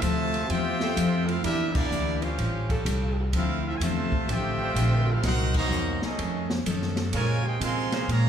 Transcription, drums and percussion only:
0.02 hi-hat pedal medium
0.02 ride medium
0.34 ride medium
0.50 ride medium
0.80 snare medium
0.97 hi-hat pedal medium
0.97 ride medium
1.28 ride medium
1.44 ride medium
1.75 kick loud
1.75 crash medium
1.92 hi-hat pedal medium
2.22 ride medium
2.38 ride medium
2.70 kick medium
2.70 ride medium
2.86 hi-hat pedal medium
2.86 ride medium
3.33 ride medium
3.81 hi-hat pedal medium
3.81 ride medium
4.12 kick medium
4.29 ride medium
4.76 hi-hat pedal medium
4.76 ride medium
5.23 snare soft
5.23 ride medium
5.54 kick loud
5.54 crash medium
5.71 hi-hat pedal medium
6.02 snare soft
6.19 ride medium
6.50 snare medium
6.66 hi-hat pedal medium
6.66 ride medium
6.82 snare soft
6.96 snare medium
6.96 ride medium
7.13 ride medium
7.61 hi-hat pedal medium
7.61 ride medium
7.92 snare medium
7.92 ride medium
8.09 ride medium

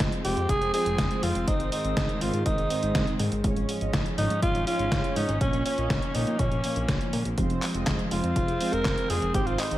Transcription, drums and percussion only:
0.00 snare loud
0.00 closed hi-hat medium
0.12 closed hi-hat soft
0.25 open hi-hat medium
0.37 closed hi-hat soft
0.49 kick loud
0.49 closed hi-hat medium
0.62 closed hi-hat soft
0.74 open hi-hat loud
0.86 closed hi-hat soft
0.98 kick loud
0.98 snare loud
0.98 closed hi-hat medium
1.11 closed hi-hat soft
1.23 open hi-hat medium
1.35 closed hi-hat soft
1.48 kick loud
1.48 closed hi-hat medium
1.60 closed hi-hat soft
1.72 open hi-hat loud
1.85 closed hi-hat soft
1.97 kick loud
1.97 snare loud
1.97 closed hi-hat medium
2.09 closed hi-hat soft
2.21 open hi-hat medium
2.33 closed hi-hat soft
2.46 kick loud
2.46 closed hi-hat medium
2.58 closed hi-hat soft
2.70 open hi-hat loud
2.83 closed hi-hat soft
2.95 kick loud
2.95 snare loud
2.95 closed hi-hat medium
3.07 closed hi-hat soft
3.19 open hi-hat medium
3.32 closed hi-hat soft
3.44 kick loud
3.44 closed hi-hat medium
3.56 closed hi-hat soft
3.69 open hi-hat loud
3.81 closed hi-hat soft
3.93 kick loud
3.93 snare loud
3.93 closed hi-hat medium
4.06 closed hi-hat soft
4.18 open hi-hat medium
4.30 closed hi-hat soft
4.42 kick loud
4.42 closed hi-hat medium
4.55 closed hi-hat soft
4.67 open hi-hat medium
4.79 closed hi-hat soft
4.92 kick loud
4.92 snare loud
4.92 closed hi-hat medium
5.04 closed hi-hat soft
5.16 open hi-hat medium
5.29 closed hi-hat soft
5.41 kick loud
5.41 closed hi-hat medium
5.53 closed hi-hat soft
5.66 open hi-hat loud
5.78 closed hi-hat soft
5.90 kick loud
5.90 snare loud
5.90 closed hi-hat medium
6.02 closed hi-hat soft
6.15 open hi-hat medium
6.27 closed hi-hat soft
6.39 kick loud
6.39 closed hi-hat medium
6.52 closed hi-hat soft
6.64 open hi-hat loud
6.76 closed hi-hat soft
6.88 kick loud
6.88 snare loud
6.88 closed hi-hat medium
7.01 closed hi-hat soft
7.13 open hi-hat medium
7.25 closed hi-hat soft
7.38 kick loud
7.38 closed hi-hat medium
7.50 closed hi-hat soft
7.62 clap medium
7.62 open hi-hat loud
7.74 closed hi-hat soft
7.87 kick loud
7.87 snare loud
7.87 clap medium
7.87 closed hi-hat medium
7.99 closed hi-hat soft
8.11 open hi-hat medium
8.24 closed hi-hat soft
8.36 kick loud
8.36 closed hi-hat medium
8.48 closed hi-hat soft
8.61 open hi-hat loud
8.73 closed hi-hat soft
8.85 kick loud
8.85 snare loud
8.85 clap medium
8.85 closed hi-hat medium
8.98 closed hi-hat soft
9.10 open hi-hat medium
9.22 closed hi-hat soft
9.34 kick loud
9.34 closed hi-hat medium
9.47 closed hi-hat soft
9.59 clap medium
9.59 open hi-hat loud
9.71 closed hi-hat soft

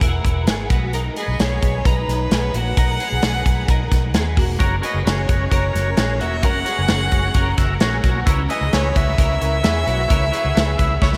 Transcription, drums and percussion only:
0.01 kick loud
0.01 closed hi-hat medium
0.25 kick medium
0.25 closed hi-hat medium
0.47 snare loud
0.47 closed hi-hat medium
0.70 kick loud
0.70 closed hi-hat medium
0.93 closed hi-hat medium
1.16 closed hi-hat medium
1.40 snare loud
1.40 closed hi-hat medium
1.63 kick medium
1.63 closed hi-hat medium
1.85 kick loud
1.85 closed hi-hat medium
2.09 snare soft
2.09 closed hi-hat medium
2.31 snare loud
2.31 closed hi-hat medium
2.54 closed hi-hat medium
2.77 kick loud
2.77 closed hi-hat medium
3.00 closed hi-hat medium
3.22 snare loud
3.22 closed hi-hat medium
3.46 kick medium
3.46 closed hi-hat medium
3.68 kick loud
3.68 closed hi-hat medium
3.92 kick medium
3.92 snare soft
3.92 closed hi-hat medium
4.14 snare loud
4.14 closed hi-hat medium
4.37 kick medium
4.37 open hi-hat medium
4.60 kick loud
4.60 closed hi-hat medium
4.83 closed hi-hat medium
5.07 snare loud
5.07 closed hi-hat medium
5.29 kick medium
5.29 closed hi-hat medium
5.51 kick medium
5.51 closed hi-hat medium
5.75 snare soft
5.75 closed hi-hat medium
5.97 snare loud
5.97 closed hi-hat medium
6.21 closed hi-hat medium
6.43 kick loud
6.43 closed hi-hat medium
6.66 closed hi-hat medium
6.88 snare loud
6.88 closed hi-hat medium
7.12 kick medium
7.12 closed hi-hat medium
7.34 kick loud
7.34 closed hi-hat medium
7.58 kick medium
7.58 snare soft
7.58 closed hi-hat medium
7.80 snare loud
7.80 closed hi-hat medium
8.04 kick medium
8.04 closed hi-hat medium
8.27 kick loud
8.27 closed hi-hat loud
8.50 closed hi-hat medium
8.73 snare loud
8.73 closed hi-hat medium
8.96 kick medium
8.96 closed hi-hat medium
9.18 kick loud
9.18 closed hi-hat medium
9.41 closed hi-hat medium
9.64 snare loud
9.64 closed hi-hat medium
9.88 closed hi-hat medium
10.10 kick medium
10.10 closed hi-hat medium
10.33 closed hi-hat medium
10.57 snare loud
10.57 closed hi-hat medium
10.79 kick medium
10.79 closed hi-hat medium
11.02 kick loud
11.02 snare medium
11.13 snare soft

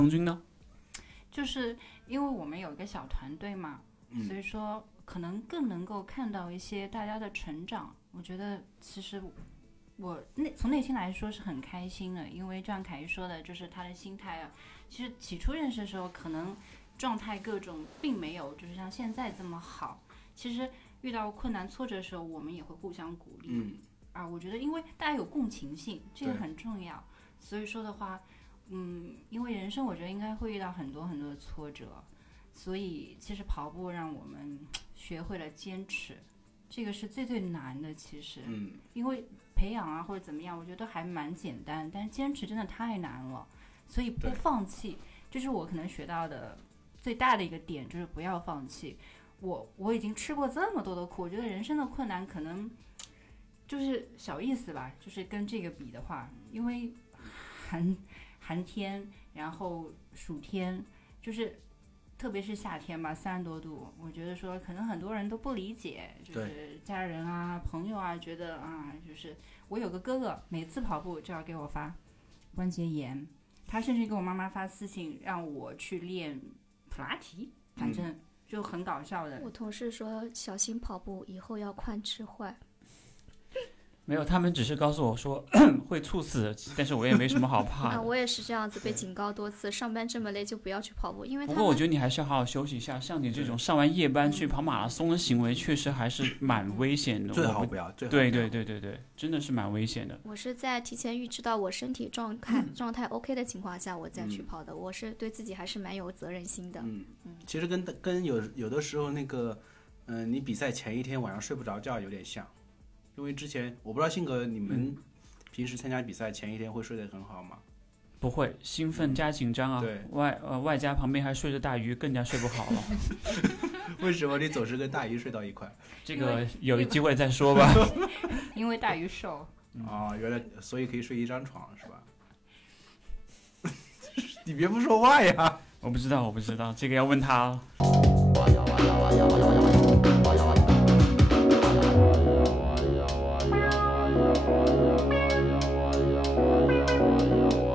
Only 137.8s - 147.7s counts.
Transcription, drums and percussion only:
137.84 closed hi-hat soft
137.84 shaker medium
137.93 closed hi-hat soft
138.03 kick medium
138.03 closed hi-hat medium
138.03 shaker soft
138.16 shaker soft
138.35 closed hi-hat soft
138.35 shaker soft
138.47 kick loud
138.47 shaker medium
138.66 snare medium
138.66 closed hi-hat medium
138.66 shaker soft
138.78 snare loud
138.78 shaker soft
138.99 shaker soft
139.11 shaker medium
139.30 closed hi-hat medium
139.30 shaker soft
139.42 shaker soft
139.60 closed hi-hat soft
139.60 shaker soft
139.64 closed hi-hat soft
139.67 closed hi-hat soft
139.70 snare soft
139.70 closed hi-hat soft
139.73 closed hi-hat soft
139.73 shaker medium
139.78 closed hi-hat soft
139.83 closed hi-hat soft
139.88 closed hi-hat soft
139.93 kick medium
139.93 shaker soft
140.05 snare loud
140.05 shaker medium
140.24 closed hi-hat medium
140.24 shaker soft
140.37 shaker medium
140.56 kick medium
140.56 closed hi-hat medium
140.56 shaker soft
140.68 snare medium
140.68 shaker soft
140.87 snare medium
140.87 closed hi-hat medium
140.87 shaker soft
140.99 kick medium
140.99 snare medium
140.99 shaker medium
141.19 kick loud
141.19 snare medium
141.19 closed hi-hat medium
141.19 shaker soft
141.31 snare medium
141.31 shaker soft
141.51 snare medium
141.51 closed hi-hat soft
141.51 shaker soft
141.63 snare loud
141.63 shaker medium
141.83 snare medium
141.83 closed hi-hat medium
141.83 shaker soft
142.14 closed hi-hat soft
142.46 closed hi-hat medium
142.77 closed hi-hat medium
143.09 closed hi-hat medium
143.40 closed hi-hat soft
143.72 closed hi-hat medium
144.35 closed hi-hat medium
144.67 closed hi-hat soft
144.98 closed hi-hat medium
145.30 closed hi-hat medium
145.61 closed hi-hat medium
145.93 closed hi-hat medium
146.24 closed hi-hat medium
146.88 closed hi-hat medium
147.19 closed hi-hat soft
147.51 closed hi-hat medium

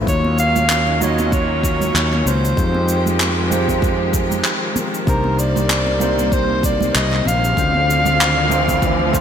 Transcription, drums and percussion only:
0.07 kick loud
0.07 cabasa medium
0.24 high conga medium
0.38 cabasa medium
0.56 low conga medium
0.56 cabasa medium
0.70 clap medium
0.70 high conga medium
0.70 cabasa medium
0.87 muted conga medium
1.01 low conga medium
1.01 cabasa medium
1.18 high conga medium
1.18 cabasa medium
1.32 kick loud
1.32 cabasa soft
1.63 kick medium
1.63 cabasa medium
1.81 high conga medium
1.81 low conga medium
1.81 cabasa medium
1.96 clap medium
1.96 cabasa medium
2.12 clap soft
2.12 muted conga medium
2.26 high conga medium
2.26 cabasa medium
2.45 cabasa medium
2.57 kick loud
2.57 cabasa medium
2.74 high conga medium
2.88 cabasa medium
3.06 low conga medium
3.06 cabasa medium
3.20 clap medium
3.20 high conga medium
3.20 cabasa soft
3.51 low conga medium
3.51 cabasa medium
3.68 kick medium
3.68 high conga medium
3.68 cabasa medium
3.82 kick loud
3.82 cabasa soft
4.13 kick medium
4.13 cabasa medium
4.30 high conga medium
4.30 low conga medium
4.30 cabasa medium
4.45 clap medium
4.45 cabasa soft
4.76 muted conga medium
4.76 high conga medium
4.76 cabasa medium
4.94 cabasa soft
5.07 kick loud
5.07 cabasa soft
5.24 high conga medium
5.39 cabasa medium
5.56 low conga medium
5.56 cabasa medium
5.69 clap loud
5.69 high conga medium
5.69 cabasa soft
5.87 muted conga medium
6.00 low conga medium
6.00 cabasa medium
6.18 high conga medium
6.18 cabasa medium
6.32 kick loud
6.32 cabasa soft
6.63 kick medium
6.63 cabasa medium
6.81 high conga medium
6.81 low conga medium
6.81 cabasa medium
6.95 clap medium
6.95 cabasa soft
7.11 clap soft
7.11 muted conga medium
7.25 high conga medium
7.25 cabasa medium
7.44 cabasa medium
7.57 kick loud
7.57 cabasa soft
7.74 high conga medium
7.90 cabasa medium
8.05 low conga medium
8.05 cabasa medium
8.20 clap loud
8.20 high conga medium
8.20 cabasa soft
8.50 low conga medium
8.50 cabasa medium
8.68 kick medium
8.68 high conga medium
8.68 cabasa medium
8.82 kick loud
8.82 cabasa soft
8.99 muted conga soft
9.13 kick medium
9.13 cabasa medium

